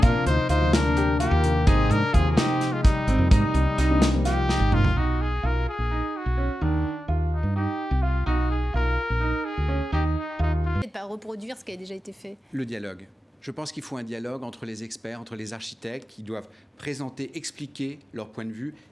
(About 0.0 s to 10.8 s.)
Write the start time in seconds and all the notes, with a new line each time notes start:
Already playing: C3 F3 A#3 C4
0.02 A#2 D4 F4 A#4, kick, closed hi-hat
0.26 D2 D#4 C5, closed hi-hat
0.49 D2 D#4 F4 C5, closed hi-hat
0.61 C3 F3 A#3 F4
0.73 D4 A#4, snare, closed hi-hat
0.86 C3 F3 A#3 D4
0.97 G4, closed hi-hat
1.20 A#3 F4 G4, closed hi-hat
1.31 D#2
1.44 C3 F3 A#3 D4, closed hi-hat
1.66 G#1 C3 F3 A#3 C4 D#4 G#4, kick, closed hi-hat
1.90 G#2 D4 A#4, closed hi-hat
2.13 D#2 C3 F3 A#3 C4 F4 G#4, kick, closed hi-hat
2.30 C4 G#4
2.37 C3 F3 A#3 C4 D#4 G4, snare, closed hi-hat
2.61 snare, closed hi-hat
2.72 G#3 F4
2.83 G3 D#4, kick, snare, closed hi-hat
3.07 G#1 C4, closed hi-hat
3.18 F2 C3 F3 A#3 D#4
3.30 G#2 G3 D#4, kick, closed hi-hat
3.54 C2, closed hi-hat
3.78 C2 D#4, snare, closed hi-hat
3.91 C3 F3 A#3 D4
4.02 snare, closed hi-hat
4.13 C3 F3 A#3 D#4
4.25 F4 G4, snare, closed hi-hat
4.49 D#4, snare
4.60 G#1
4.72 C3 F3 A#3 D#4 F4, mid tom
4.84 floor tom
4.96 B1 D#4 F#4
5.21 G#4
5.43 B1 F4 A#4
5.69 G#4
5.78 A#1
5.91 D#4
6.17 F#4
6.26 B1
6.37 C#4
6.61 D#2 D#3 D4
7.08 D#2 F4
7.33 D#4
7.43 G2
7.56 D#4 G4
7.91 C2
8.02 F4
8.26 B1 D#4 F#4
8.51 G#4
8.74 B1 F4 A#4
9.10 A#1
9.20 D#4
9.45 G#4
9.57 D2
9.68 C#4
9.92 D#2 D#4 G4
10.18 D#4
10.39 D#2 D#4 F4
10.65 F4
10.75 G2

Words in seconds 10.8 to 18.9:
et de pas reproduire ce qui a déjà été fait. Le dialogue. Je pense qu'il faut un dialogue entre les experts, entre les architectes, qui doivent présenter, expliquer leur point de vue